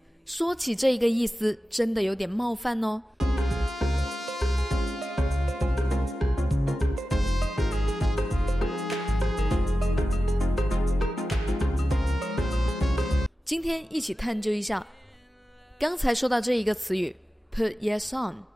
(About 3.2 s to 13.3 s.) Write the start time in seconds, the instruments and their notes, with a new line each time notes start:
Already playing: trumpet G#4
3.20 analog synth bass C2, synth pluck G#3 C4 C#4 F4, clean electric guitar C5, kick, shaker
3.38 trumpet F4, cross-stick, shaker
3.51 clean electric guitar G#4, kick, shaker
3.68 shaker
3.80 analog synth bass C#2, synth pluck G#3 C4 C#4 F4, clean electric guitar A#4, cross-stick
3.98 clean electric guitar C5, shaker
4.11 shaker
4.28 clean electric guitar C5, shaker
4.40 analog synth bass C2, cross-stick, shaker
4.57 clean electric guitar G#4, shaker
4.70 synth pluck G#3 C4 C#4 F4, clean electric guitar G#4, kick, shaker
4.87 shaker
5.02 clean electric guitar D#5, shaker
5.17 analog synth bass C#2, synth pluck G#3 C4 C#4 F4, clean electric guitar C#5, kick, cross-stick, shaker
5.31 shaker
5.48 clean electric guitar C5, shaker
5.60 analog synth bass C2, synth pluck G#3 C4 C#4 F4, clean electric guitar C5, kick, shaker
5.77 cross-stick, shaker
5.91 synth pluck G#3 C4 C#4 F4, clean electric guitar A#4, shaker
6.07 shaker
6.21 analog synth bass C2, clean electric guitar G#4, kick, cross-stick
6.37 analog synth bass C#2, synth pluck G#3 C4 C#4 F4, shaker
6.51 analog synth bass C#3, kick, shaker
6.67 synth pluck G#3 C4 C#4 F4, clean electric guitar A#4, shaker
6.80 analog synth bass C#2, kick, cross-stick, shaker
6.97 clean electric guitar C5, shaker
7.11 analog synth bass F1, analog synth pad F3 D#4 G#4, synth pluck G#3 C4 D#4 F4, clean electric guitar C5, trumpet C5, kick, shaker
7.27 shaker
7.42 clean electric guitar D#5, high agogo, shaker
7.57 analog synth bass G#1, synth pluck G#3 C4 D#4 F4, trumpet A#4, kick, cross-stick, shaker
7.71 trumpet G#4, high agogo, shaker
7.88 clean electric guitar G#4, shaker
8.01 analog synth bass G#1, synth pluck G#3 C4 D#4 F4, trumpet G#4, kick, shaker
8.18 clean electric guitar C5, cross-stick, high agogo, shaker
8.31 analog synth bass F1, trumpet F4, kick, shaker
8.48 clean electric guitar C5, shaker
8.61 synth pluck G#3 C4 D#4 F4, trumpet G#4, clean electric guitar A#4, cross-stick, high agogo
8.78 shaker
8.91 clean electric guitar G#4, clap, high agogo, low woodblock, shaker
9.08 analog synth bass G#1, shaker
9.20 trumpet G#4, clean electric guitar C5, cross-stick, shaker
9.37 analog synth bass G1, clean electric guitar A#4, high agogo, shaker
9.51 analog synth bass F1, synth pluck G#3 C4 D#4 F4, clean electric guitar C5, kick, shaker
9.67 shaker
9.81 clean electric guitar D#5, high agogo, shaker
9.97 synth pluck G#3 C4 D#4 F4, kick, cross-stick, shaker
10.11 high agogo, shaker
10.28 clean electric guitar G#4, shaker
10.40 synth pluck G#3 C4 D#4 F4, shaker
10.57 analog synth bass G#1, clean electric guitar C5, cross-stick, high agogo, shaker
10.71 analog synth bass F1, synth pluck G#3 C4 D#4 F4, shaker
10.87 shaker
11.01 clean electric guitar A#4, cross-stick, high agogo
11.17 synth pluck G#3 C4 D#4 F4, shaker
11.31 analog synth bass G#1, clean electric guitar G#4, kick, clap, high agogo, low woodblock, shaker
11.48 synth pluck G#3 C4 D#4 F4, shaker
11.60 analog synth bass C#2, analog synth pad F3 G#3 F4, synth pluck G#3 C4 C#4 F4, kick, cross-stick, shaker
11.77 high agogo, shaker
11.91 synth pluck G#3 C4 C#4 F4, trumpet A#4, clean electric guitar C5, kick, shaker
12.07 shaker
12.21 clean electric guitar C#5, high agogo, shaker
12.37 analog synth bass A#1, synth pluck G#3 C4 C#4 F4, trumpet C5, kick, cross-stick, shaker
12.51 high agogo, shaker
12.68 clean electric guitar G#4, shaker
12.81 analog synth bass C2, synth pluck G#3 C4 C#4 F4, trumpet C#5, kick, shaker
12.98 clean electric guitar C5, trumpet C5, cross-stick, high agogo, shaker
13.11 analog synth bass C#2, kick, shaker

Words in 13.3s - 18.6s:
今天一起探究一下。刚才说到这一个词语 put yes on，